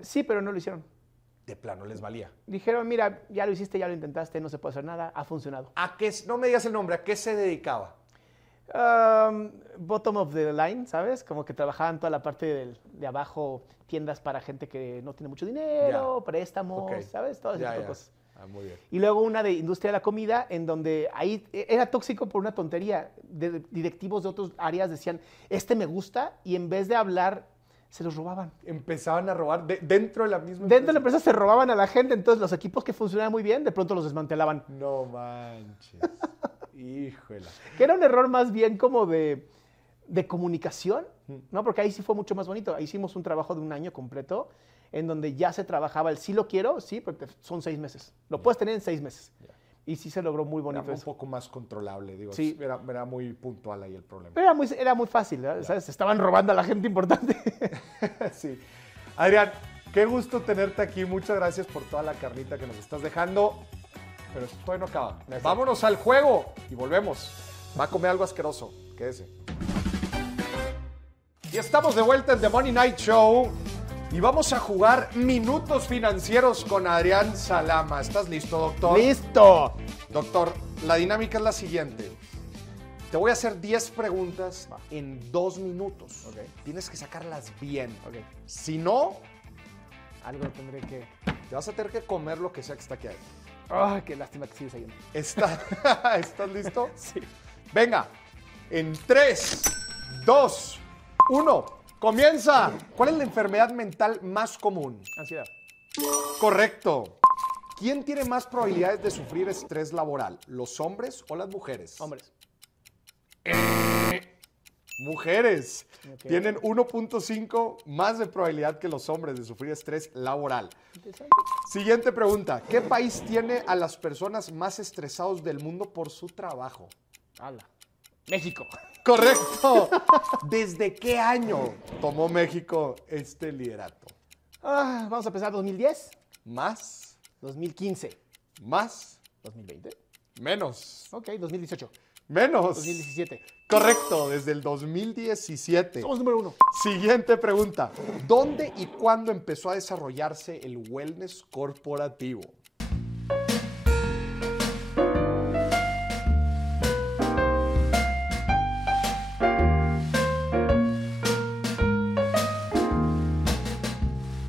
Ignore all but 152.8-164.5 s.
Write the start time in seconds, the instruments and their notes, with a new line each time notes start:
152.92 upright bass A#1, brush sweep, kick
153.30 grand piano C#5
153.48 snare, hi-hat pedal
153.86 upright bass A1, grand piano A#4, kick, ride
154.03 upright bass F1, brush sweep
154.41 grand piano A#4, snare
154.59 snare, hi-hat pedal
154.97 grand piano B3 D4 D#4 F4 C#5
155.15 upright bass G1, grand piano D5, brush sweep, kick
155.54 grand piano E5
155.71 grand piano F5, snare, hi-hat pedal
156.10 snare
156.26 upright bass D2, brush sweep, kick
156.80 upright bass B1, grand piano B4, snare, hi-hat pedal
157.19 grand piano A#3 C4 D#4 G4, snare
157.37 upright bass C2, grand piano C5, brush sweep, kick
157.76 kick
157.93 grand piano F5, snare, hi-hat pedal
158.30 upright bass A#1, snare
158.48 upright bass G1, grand piano G5, brush sweep, kick
158.87 grand piano G5
159.03 snare, hi-hat pedal
159.40 grand piano A#3 C#4 F4 G4 F5
159.58 upright bass D#2, grand piano A#3 C#4 F4 G4, brush sweep, kick
160.14 grand piano C5, snare, hi-hat pedal
160.52 grand piano A#3 C#4 F4 A#4
160.69 upright bass A#2, grand piano C#5, brush sweep, kick
161.23 grand piano A#4, snare, hi-hat pedal
161.64 snare
161.78 upright bass G#2, grand piano A#4, brush sweep, kick
162.17 grand piano C#5
162.34 grand piano D#5, snare, hi-hat pedal
162.71 grand piano A#3 C4 D#4 F4 G#4, muted upright bass stroke, snare
162.91 upright bass D#2, brush sweep, kick
163.45 upright bass B1, snare, hi-hat pedal
163.65 snare
163.83 snare
164.02 upright bass C2, brush sweep, kick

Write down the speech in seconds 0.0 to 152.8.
Sí, pero no lo hicieron. De plano, les valía. Dijeron, mira, ya lo hiciste, ya lo intentaste, no se puede hacer nada, ha funcionado. ¿A qué, no me digas el nombre, ¿a qué se dedicaba? Um, bottom of the line, ¿sabes? Como que trabajaban toda la parte del- de abajo, tiendas para gente que no tiene mucho dinero, préstamos. ¿sabes? Tipo de ya. cosas. Ah, muy bien. Y luego una de industria de la comida, en donde ahí e- era tóxico por una tontería. De- directivos de otras áreas decían, este me gusta, y en vez de hablar se los robaban. Empezaban a robar de- dentro de la misma Dentro de la empresa se robaban a la gente, entonces los equipos que funcionaban muy bien, de pronto los desmantelaban. No manches. Híjole. Que era un error más bien como de, de comunicación, ¿no? Porque ahí sí fue mucho más bonito. Ahí hicimos un trabajo de un año completo en donde ya se trabajaba el sí lo quiero, sí, porque son seis meses. Lo puedes tener en seis meses. Y sí se logró muy Era bonito un eso. poco más controlable, digo. Sí. Era, era muy puntual ahí el problema. Pero era muy, era muy fácil, ¿verdad? ¿sabes? Se estaban robando a la gente importante. Sí. Adrián, qué gusto tenerte aquí. Muchas gracias por toda la carnita que nos estás dejando. Pero esto todavía no acaba. Vámonos al juego y volvemos. Va a comer algo asqueroso. Quédese. Y estamos de vuelta en The Money Night Show. Y vamos a jugar minutos financieros con Adrián Salama. ¿Estás listo, doctor? ¡Listo! Doctor, la dinámica es la siguiente. Te voy a hacer 10 preguntas en dos minutos. Tienes que sacarlas bien. Si no, Algo tendré que... te vas a tener que comer lo que sea que está aquí adentro. ¡Ay, qué lástima que sigues ahí! ¿Está- ¿Estás listo? Sí. Venga, en 3, 2, 1, comienza. ¿Cuál es la enfermedad mental más común? Ansiedad. Correcto. ¿Quién tiene más probabilidades de sufrir estrés laboral? ¿Los hombres o las mujeres? Hombres. Mujeres. Tienen 1.5 más de probabilidad que los hombres de sufrir estrés laboral. Siguiente pregunta. ¿Qué país tiene a las personas más estresados del mundo por su trabajo? Ala. México. Correcto. ¿Desde qué año tomó México este liderato? Ah, vamos a empezar 2010, ¿Más? 2015, ¿Más? 2020. Menos. Ok, 2018, Menos. 2017. Correcto, desde el 2017. Somos número uno. Siguiente pregunta. ¿Dónde y cuándo empezó a desarrollarse el wellness corporativo?